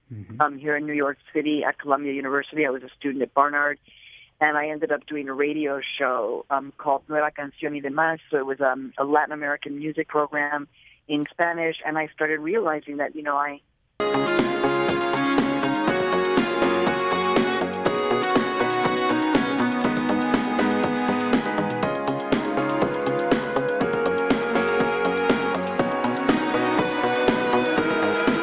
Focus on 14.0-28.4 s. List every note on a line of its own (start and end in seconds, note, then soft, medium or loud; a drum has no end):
14.00 15.86 D#3 medium
14.00 15.84 G#3 medium
14.00 14.61 C#4 medium
14.00 17.82 C#4 medium
14.00 14.61 F4 medium
14.00 15.86 F4 medium
14.00 14.27 G#4 loud
14.00 14.61 G#4 medium
14.00 14.61 D#5 medium
14.00 closed hi-hat soft
14.14 14.25 C#3 loud
14.14 closed hi-hat medium
14.27 14.63 F4 medium
14.27 closed hi-hat soft
14.39 14.50 C#2 medium
14.39 kick loud
14.39 snare loud
14.39 closed hi-hat medium
14.51 closed hi-hat soft
14.64 14.85 C#3 medium
14.64 15.85 C#4 medium
14.64 15.85 F4 medium
14.64 14.88 F4 loud
14.64 15.85 G#4 medium
14.64 15.85 C#5 medium
14.76 closed hi-hat soft
14.88 14.99 C#2 loud
14.88 15.14 F4 loud
14.88 kick loud
14.88 closed hi-hat medium
15.01 closed hi-hat soft
15.13 15.24 C#3 medium
15.13 15.63 C#4 medium
15.13 closed hi-hat medium
15.26 closed hi-hat soft
15.38 15.60 C#2 medium
15.38 kick loud
15.38 snare loud
15.38 closed hi-hat medium
15.50 closed hi-hat soft
15.63 15.74 C#3 medium
15.63 15.89 D#4 medium
15.63 closed hi-hat medium
15.75 closed hi-hat soft
15.87 15.98 F#1 loud
15.87 17.84 F#3 medium
15.87 17.84 A#3 medium
15.87 16.59 A#3 medium
15.87 16.59 F#4 medium
15.87 16.37 F#4 loud
15.87 17.84 G#4 medium
15.87 16.59 G#4 medium
15.87 16.59 C#5 medium
15.87 kick loud
15.87 closed hi-hat medium
16.00 kick medium
16.00 closed hi-hat soft
16.12 16.23 F#2 medium
16.12 closed hi-hat medium
16.25 closed hi-hat soft
16.37 16.48 F#1 medium
16.37 16.87 F4 medium
16.37 kick loud
16.37 snare loud
16.37 closed hi-hat medium
16.50 closed hi-hat soft
16.62 16.84 F#2 medium
16.62 17.83 A#3 medium
16.62 17.83 F#4 medium
16.62 17.83 G#4 medium
16.62 17.83 C#5 loud
16.62 snare medium
16.74 closed hi-hat soft
16.87 16.98 F#1 loud
16.87 17.11 F#4 loud
16.87 kick loud
16.87 closed hi-hat medium
16.99 closed hi-hat soft
17.11 17.33 F#2 medium
17.11 17.58 F#4 medium
17.11 closed hi-hat medium
17.24 closed hi-hat soft
17.36 17.58 F#1 medium
17.36 kick loud
17.36 snare loud
17.36 closed hi-hat medium
17.49 closed hi-hat soft
17.61 17.83 F#2 medium
17.61 closed hi-hat medium
17.73 closed hi-hat soft
17.86 17.97 B1 loud
17.86 21.79 D#3 medium
17.86 18.57 B3 medium
17.86 21.79 B3 medium
17.86 19.82 C#4 medium
17.86 18.57 D#4 medium
17.86 18.57 F#4 medium
17.86 19.82 F#4 medium
17.86 18.22 G#4 loud
17.86 18.57 C#5 medium
17.86 kick loud
17.86 closed hi-hat medium
17.98 closed hi-hat soft
18.11 18.22 B2 loud
18.11 closed hi-hat medium
18.23 18.59 F#4 loud
18.23 closed hi-hat soft
18.35 18.46 B1 medium
18.35 kick loud
18.35 snare loud
18.35 closed hi-hat loud
18.48 closed hi-hat soft
18.60 18.82 B2 medium
18.60 19.81 B3 medium
18.60 19.81 D#4 medium
18.60 18.84 F#4 loud
18.60 19.81 F#4 medium
18.60 19.81 B4 medium
18.73 closed hi-hat soft
18.85 18.96 B1 loud
18.85 19.10 F#4 loud
18.85 kick loud
18.85 closed hi-hat medium
18.98 closed hi-hat soft
19.10 19.21 B2 medium
19.10 19.34 D#4 medium
19.10 closed hi-hat medium
19.22 closed hi-hat soft
19.34 19.57 B1 medium
19.34 19.60 C#4 medium
19.34 kick loud
19.34 snare loud
19.34 closed hi-hat medium
19.47 closed hi-hat soft
19.59 19.70 B2 medium
19.59 21.29 B3 medium
19.59 closed hi-hat medium
19.72 closed hi-hat soft
19.84 19.95 G#1 loud
19.84 21.80 G#3 medium
19.84 20.56 G#3 medium
19.84 20.56 B3 medium
19.84 20.56 D#4 medium
19.84 21.81 G#4 medium
19.84 20.56 B4 medium
19.84 kick loud
19.84 closed hi-hat loud
19.97 kick medium
19.97 closed hi-hat soft
20.09 20.20 G#2 loud
20.09 closed hi-hat medium
20.21 closed hi-hat soft
20.34 20.45 G#1 medium
20.34 kick loud
20.34 snare loud
20.34 closed hi-hat loud
20.46 closed hi-hat soft
20.59 20.80 G#2 medium
20.59 21.06 G#3 medium
20.59 21.06 B3 medium
20.59 21.06 D#4 medium
20.59 21.06 B4 loud
20.59 snare medium
20.59 closed hi-hat soft
20.71 closed hi-hat soft
20.83 20.94 G#1 loud
20.83 kick loud
20.83 closed hi-hat loud
20.96 closed hi-hat soft
21.08 21.30 G#2 medium
21.08 21.42 G#3 medium
21.08 21.43 B3 medium
21.08 21.43 D#4 medium
21.08 21.43 B4 medium
21.08 kick medium
21.08 closed hi-hat medium
21.21 closed hi-hat soft
21.33 21.44 G#1 medium
21.33 kick loud
21.33 snare loud
21.33 closed hi-hat loud
21.45 21.80 G#3 medium
21.45 21.80 B3 medium
21.45 21.80 D#4 medium
21.45 21.80 B4 medium
21.45 closed hi-hat soft
21.58 21.69 G#2 loud
21.58 closed hi-hat medium
21.58 high tom medium
21.70 closed hi-hat soft
21.70 mid tom medium
21.82 21.94 C#2 loud
21.82 23.79 D#3 medium
21.82 23.79 G#3 medium
21.82 27.74 C#4 medium
21.82 22.54 C#4 medium
21.82 23.79 F4 medium
21.82 22.54 F4 medium
21.82 22.54 G#4 medium
21.82 22.54 D#5 medium
21.82 kick loud
21.82 closed hi-hat loud
21.82 riser medium
21.95 closed hi-hat soft
22.07 22.18 C#3 medium
22.07 closed hi-hat medium
22.20 closed hi-hat soft
22.32 22.43 C#2 medium
22.32 22.83 D#4 medium
22.32 kick loud
22.32 snare loud
22.32 closed hi-hat loud
22.45 closed hi-hat soft
22.57 22.79 C#3 medium
22.57 23.78 C#4 medium
22.57 23.78 F4 medium
22.57 23.78 G#4 medium
22.57 23.78 C#5 medium
22.69 closed hi-hat soft
22.82 22.93 C#2 loud
22.82 23.81 B4 loud
22.82 kick loud
22.82 closed hi-hat medium
22.94 closed hi-hat soft
23.06 23.17 C#3 medium
23.06 closed hi-hat medium
23.19 closed hi-hat soft
23.31 23.53 C#2 medium
23.31 kick loud
23.31 snare loud
23.31 closed hi-hat medium
23.44 closed hi-hat soft
23.56 23.67 C#3 loud
23.56 closed hi-hat medium
23.69 closed hi-hat soft
23.81 23.92 F#1 loud
23.81 25.77 F#3 medium
23.81 24.52 A#3 medium
23.81 25.77 A#3 medium
23.81 24.52 F#4 medium
23.81 24.52 G#4 medium
23.81 25.77 G#4 medium
23.81 24.51 A#4 loud
23.81 24.52 C#5 medium
23.81 kick loud
23.81 closed hi-hat medium
23.93 kick medium
23.93 closed hi-hat soft
24.06 24.17 F#2 loud
24.06 closed hi-hat medium
24.18 closed hi-hat soft
24.30 24.41 F#1 medium
24.30 kick loud
24.30 snare loud
24.30 closed hi-hat medium
24.43 closed hi-hat soft
24.55 24.77 F#2 medium
24.55 25.76 A#3 medium
24.55 25.76 F#4 medium
24.55 25.76 G#4 medium
24.55 25.51 A#4 medium
24.55 25.76 C#5 loud
24.55 snare medium
24.55 closed hi-hat soft
24.68 closed hi-hat soft
24.80 24.91 F#1 loud
24.80 kick loud
24.80 closed hi-hat medium
24.92 closed hi-hat soft
25.05 25.27 F#2 medium
25.05 closed hi-hat medium
25.17 closed hi-hat soft
25.30 25.51 F#1 medium
25.30 kick loud
25.30 snare loud
25.30 closed hi-hat medium
25.42 closed hi-hat soft
25.54 25.76 F#2 medium
25.54 closed hi-hat medium
25.67 closed hi-hat soft
25.79 25.90 B1 loud
25.79 27.76 D#3 medium
25.79 26.51 B3 medium
25.79 28.43 B3 medium
25.79 26.51 D#4 medium
25.79 26.51 F#4 medium
25.79 27.76 F#4 loud
25.79 26.51 C#5 medium
25.79 kick loud
25.79 closed hi-hat medium
25.92 closed hi-hat soft
26.04 26.15 B2 loud
26.04 closed hi-hat medium
26.17 closed hi-hat soft
26.29 26.40 B1 medium
26.29 26.75 D#4 medium
26.29 kick loud
26.29 snare loud
26.29 closed hi-hat medium
26.41 closed hi-hat soft
26.54 26.76 B2 medium
26.54 27.75 B3 medium
26.54 27.75 D#4 medium
26.54 27.75 F#4 medium
26.54 27.75 B4 medium
26.66 closed hi-hat soft
26.78 26.89 B1 loud
26.78 27.77 B4 loud
26.78 kick loud
26.78 closed hi-hat medium
26.91 closed hi-hat soft
27.03 27.14 B2 medium
27.03 closed hi-hat medium
27.16 closed hi-hat soft
27.28 27.50 B1 medium
27.28 kick loud
27.28 snare loud
27.28 closed hi-hat medium
27.40 closed hi-hat soft
27.53 27.64 B2 loud
27.53 closed hi-hat medium
27.65 closed hi-hat soft
27.77 27.89 G#1 loud
27.77 28.43 D#3 medium
27.77 28.43 G#3 medium
27.77 28.43 B3 medium
27.77 28.43 D#4 medium
27.77 28.43 G#4 medium
27.77 28.43 G#4 loud
27.77 28.43 A#4 loud
27.77 kick loud
27.77 closed hi-hat medium
27.90 kick medium
27.90 closed hi-hat soft
28.02 28.13 G#2 loud
28.02 closed hi-hat medium
28.15 closed hi-hat soft
28.27 28.38 G#1 medium
28.27 kick loud
28.27 snare loud
28.27 closed hi-hat medium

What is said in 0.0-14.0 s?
mm-hmm. um, here in New York City at Columbia University. I was a student at Barnard, and I ended up doing a radio show um, called Nueva Canción y Demás. So it was um, a Latin American music program in Spanish, and I started realizing that, you know, I